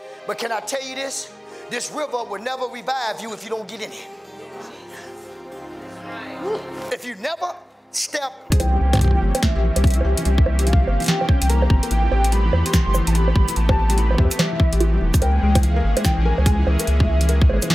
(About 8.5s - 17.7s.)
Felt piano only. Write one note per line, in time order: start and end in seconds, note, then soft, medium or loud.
8.52 8.57 G#4 loud
8.60 8.69 E3 medium
8.72 8.76 G3 loud
8.93 9.01 E3 medium
9.01 9.10 G4 loud
9.14 9.20 E3 medium
9.22 9.27 G3 loud
9.43 9.55 E3 medium
9.56 9.61 G4 loud
9.63 9.72 E3 medium
9.76 9.79 G3 loud
9.97 10.04 E3 medium
10.05 10.14 G4 loud
10.18 10.23 E3 medium
10.25 10.31 G3 loud
10.46 10.58 E3 medium
10.59 10.64 G4 loud
10.67 10.76 E3 medium
10.80 10.83 G3 loud
11.00 11.08 E3 medium
11.08 11.17 G4 loud
11.21 11.27 E3 medium
11.29 11.38 C#4 loud
11.42 11.47 C4 medium
11.49 11.59 A#3 loud
11.62 11.68 A#3 medium
11.70 11.79 C4 loud
11.83 11.89 A#3 loud
11.91 12.00 E3 medium
12.04 12.11 E3 medium
12.12 12.21 G4 loud
12.32 12.38 G3 loud
12.45 12.51 E3 medium
12.53 12.65 E3 medium
12.66 12.71 G4 loud
12.86 12.90 G3 loud
12.94 13.03 E3 medium
13.07 13.15 E3 medium
13.15 13.24 G4 loud
13.36 13.41 G3 loud
13.48 13.54 E3 medium
13.56 13.69 E3 medium
13.69 13.75 G4 loud
13.90 13.93 G3 loud
13.98 14.07 E3 medium
14.11 14.18 E3 medium
14.18 14.27 G4 loud
14.39 14.45 G3 loud
14.52 14.57 E3 medium
14.60 14.72 E3 medium
14.73 14.78 G4 loud
14.93 14.97 G3 loud
15.01 15.10 E3 medium
15.14 15.22 E3 medium
15.22 15.31 A#4 loud
15.43 15.48 G#3 loud
15.56 15.61 E3 medium
15.63 15.75 E3 medium
15.76 15.82 A#4 loud
15.97 16.00 G#3 loud
16.05 16.14 E3 medium
16.18 16.25 E3 medium
16.25 16.34 A#4 loud
16.46 16.51 G#3 loud
16.59 16.64 E3 medium
16.67 16.79 E3 medium
16.80 16.85 A#4 loud
17.00 17.04 G#3 loud
17.08 17.17 E3 medium
17.21 17.28 E3 medium
17.29 17.38 A#4 loud
17.50 17.55 G#3 loud
17.62 17.68 E3 medium
17.70 17.75 E3 medium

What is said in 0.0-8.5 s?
But can I tell you this? This river will never revive you if you don't get in it. If you never step